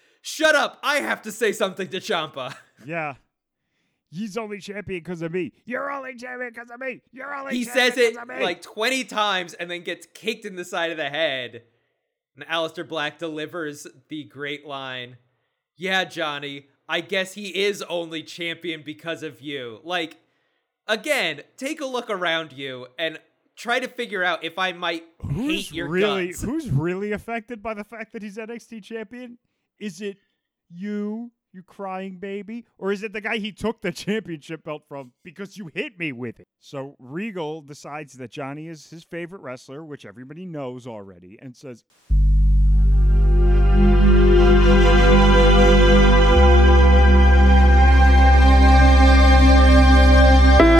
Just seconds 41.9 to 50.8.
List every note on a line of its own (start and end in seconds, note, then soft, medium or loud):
42.10 46.32 G1 medium
42.10 46.35 G3 medium
42.41 47.02 F4 medium
42.82 46.35 B4 medium
43.16 50.79 G5 medium
46.35 50.57 C2 medium
46.35 50.79 C4 medium
46.54 50.79 C5 medium
47.15 50.79 D5 medium
50.59 50.79 A1 medium
50.59 50.77 E4 medium